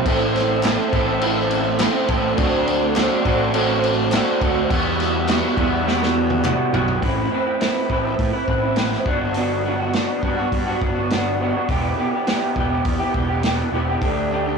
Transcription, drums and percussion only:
0.06 kick loud
0.06 crash medium
0.36 snare soft
0.36 crash medium
0.63 snare loud
0.63 clap medium
0.63 crash medium
0.93 kick loud
0.93 crash medium
1.21 crash medium
1.51 crash medium
1.79 snare loud
1.79 clap loud
1.79 crash medium
2.08 kick medium
2.08 crash medium
2.38 kick loud
2.38 crash medium
2.67 crash medium
2.96 snare loud
2.96 clap medium
2.96 crash medium
3.25 kick medium
3.25 crash medium
3.54 crash medium
3.84 crash medium
4.12 snare loud
4.12 clap loud
4.12 crash medium
4.41 kick medium
4.41 crash medium
4.70 kick loud
4.70 crash medium
5.00 snare soft
5.00 crash medium
5.29 snare loud
5.29 clap medium
5.29 crash medium
5.57 kick medium
5.57 crash medium
5.88 snare medium
6.03 snare medium
6.30 high tom medium
6.45 clap loud
6.45 mid tom medium
6.74 floor tom loud
6.88 floor tom medium
7.02 kick loud
7.02 open hi-hat soft
7.61 snare loud
7.61 open hi-hat medium
7.90 kick medium
8.19 kick loud
8.19 open hi-hat soft
8.48 kick medium
8.76 snare loud
8.76 open hi-hat soft
8.92 snare soft
9.06 kick loud
9.34 open hi-hat soft
9.93 snare loud
9.93 open hi-hat soft
10.23 kick medium
10.52 kick loud
10.52 open hi-hat soft
10.82 kick medium
11.10 snare loud
11.10 open hi-hat soft
11.69 kick loud
11.69 open hi-hat soft
12.27 snare loud
12.27 open hi-hat medium
12.56 kick medium
12.85 kick loud
12.85 open hi-hat soft
13.14 kick medium
13.43 snare loud
13.43 open hi-hat medium
14.02 kick loud
14.02 open hi-hat soft

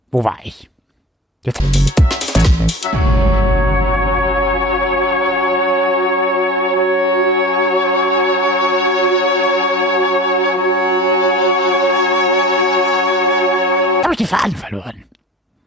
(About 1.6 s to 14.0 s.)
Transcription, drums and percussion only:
1.64 snare soft
1.74 open hi-hat medium
1.74 shaker medium
1.87 closed hi-hat medium
1.97 kick loud
1.97 closed hi-hat medium
1.97 shaker medium
2.11 snare soft
2.11 snare medium
2.21 snare medium
2.21 open hi-hat loud
2.21 shaker medium
2.28 snare medium
2.28 shaker medium
2.35 snare medium
2.35 closed hi-hat medium
2.35 shaker medium
2.40 snare medium
2.40 shaker medium
2.45 kick loud
2.45 snare loud
2.45 closed hi-hat medium
2.45 open hi-hat medium
2.69 open hi-hat medium
2.69 shaker medium
2.83 closed hi-hat medium
2.93 crash medium

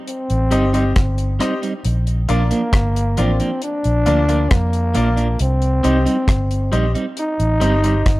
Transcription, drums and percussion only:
0.07 closed hi-hat medium
0.30 closed hi-hat soft
0.51 closed hi-hat medium
0.74 closed hi-hat medium
0.96 kick loud
0.96 cross-stick medium
0.96 closed hi-hat medium
1.18 closed hi-hat soft
1.40 cross-stick medium
1.40 closed hi-hat medium
1.63 closed hi-hat soft
1.85 closed hi-hat medium
2.07 closed hi-hat soft
2.29 closed hi-hat medium
2.51 closed hi-hat soft
2.73 kick loud
2.73 cross-stick loud
2.73 closed hi-hat medium
2.96 closed hi-hat medium
3.17 closed hi-hat medium
3.40 closed hi-hat soft
3.62 closed hi-hat medium
3.84 closed hi-hat soft
4.06 closed hi-hat medium
4.29 closed hi-hat medium
4.51 kick loud
4.51 cross-stick loud
4.51 closed hi-hat medium
4.73 closed hi-hat soft
4.95 closed hi-hat medium
5.17 closed hi-hat soft
5.39 closed hi-hat medium
5.62 closed hi-hat soft
5.84 closed hi-hat medium
6.06 closed hi-hat medium
6.28 kick loud
6.28 cross-stick loud
6.28 closed hi-hat loud
6.51 closed hi-hat medium
6.73 closed hi-hat medium
6.95 closed hi-hat medium
7.17 closed hi-hat medium
7.40 closed hi-hat soft
7.61 closed hi-hat medium
7.84 closed hi-hat medium
8.06 kick loud
8.06 cross-stick loud
8.06 closed hi-hat medium

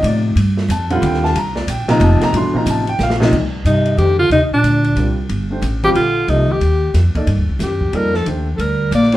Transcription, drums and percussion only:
0.04 ride medium
0.37 ride medium
0.57 snare soft
0.70 hi-hat pedal medium
0.70 ride medium
0.90 ride medium
1.03 ride medium
1.14 snare soft
1.24 snare medium
1.35 ride medium
1.56 snare medium
1.68 hi-hat pedal medium
1.68 ride medium
1.89 snare medium
1.89 ride medium
2.01 ride medium
2.21 snare medium
2.21 ride medium
2.34 ride medium
2.66 hi-hat pedal medium
2.66 ride medium
2.87 ride medium
2.99 snare medium
2.99 hi-hat pedal medium
3.10 snare medium
3.22 snare loud
3.33 kick medium
3.33 crash medium
3.65 hi-hat pedal medium
3.65 ride medium
3.86 ride soft
3.98 ride medium
4.31 ride medium
4.64 hi-hat pedal medium
4.64 ride medium
4.84 ride soft
4.97 ride medium
5.29 ride medium
5.62 hi-hat pedal medium
5.62 ride medium
5.84 ride soft
5.95 ride medium
6.28 ride medium
6.61 ride medium
6.94 snare soft
6.94 hi-hat pedal medium
6.94 ride medium
7.15 kick medium
7.15 ride soft
7.27 ride medium
7.60 snare soft
7.60 hi-hat pedal medium
7.60 ride medium
7.81 kick medium
7.93 ride medium
8.14 snare soft
8.26 ride medium
8.59 ride medium
8.92 hi-hat pedal medium
8.92 ride medium
9.03 snare soft
9.12 snare soft
9.12 ride soft

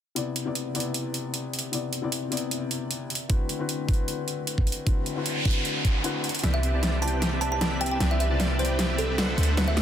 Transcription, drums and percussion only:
0.16 closed hi-hat medium
0.36 closed hi-hat medium
0.55 closed hi-hat medium
0.75 closed hi-hat soft
0.80 closed hi-hat medium
0.94 closed hi-hat medium
1.14 closed hi-hat medium
1.34 closed hi-hat medium
1.53 closed hi-hat soft
1.59 closed hi-hat medium
1.73 closed hi-hat medium
1.93 closed hi-hat medium
2.12 closed hi-hat medium
2.32 closed hi-hat soft
2.37 closed hi-hat medium
2.51 closed hi-hat medium
2.71 closed hi-hat medium
2.91 closed hi-hat medium
3.10 closed hi-hat medium
3.15 closed hi-hat medium
3.30 kick loud
3.30 closed hi-hat medium
3.49 closed hi-hat medium
3.69 closed hi-hat medium
3.89 kick loud
3.89 closed hi-hat soft
3.94 closed hi-hat medium
4.08 closed hi-hat medium
4.28 closed hi-hat medium
4.47 closed hi-hat medium
4.58 kick medium
4.67 closed hi-hat soft
4.72 closed hi-hat medium
4.87 kick loud
4.87 closed hi-hat medium
5.06 closed hi-hat medium
5.26 closed hi-hat medium
5.45 kick loud
5.45 closed hi-hat soft
5.51 closed hi-hat medium
5.65 closed hi-hat medium
5.85 kick medium
5.85 closed hi-hat medium
6.04 closed hi-hat medium
6.24 closed hi-hat medium
6.29 closed hi-hat medium
6.35 closed hi-hat medium
6.39 closed hi-hat medium
6.44 snare soft
6.44 closed hi-hat medium
6.63 closed hi-hat medium
6.83 snare soft
6.83 closed hi-hat medium
7.02 closed hi-hat medium
7.08 closed hi-hat medium
7.22 snare medium
7.22 closed hi-hat medium
7.42 closed hi-hat medium
7.61 snare medium
7.61 closed hi-hat medium
7.81 closed hi-hat medium
7.86 closed hi-hat medium
8.00 snare medium
8.00 closed hi-hat medium
8.20 closed hi-hat medium
8.40 snare medium
8.40 closed hi-hat medium
8.59 closed hi-hat medium
8.65 closed hi-hat medium
8.79 snare medium
8.79 closed hi-hat medium
8.99 closed hi-hat medium
9.18 snare medium
9.18 closed hi-hat medium
9.38 closed hi-hat medium
9.43 closed hi-hat medium
9.57 snare medium
9.57 closed hi-hat medium
9.77 snare medium
9.77 closed hi-hat medium

